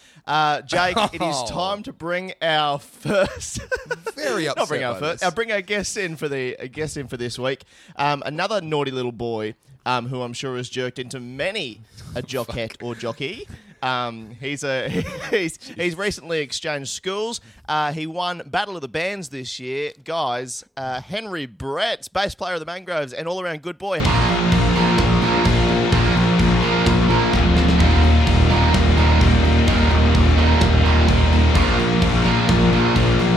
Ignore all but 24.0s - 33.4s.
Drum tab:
CC |x-x-x-x-x-x-x-x-|x-x-x-x-x-x-----|x-x-x-x-x-x-x-x-|x-x-x-x-x-x-x-x-|
SD |--------o-------|--------o---o-oo|--------o-------|--------o-------|
BD |o---o---o---o---|o---o---o---o---|o---o---o---o---|o---o---o---o---|

CC |x-x-x-x-x-x-x-x-|
SD |--------o-------|
BD |o---o---o---o---|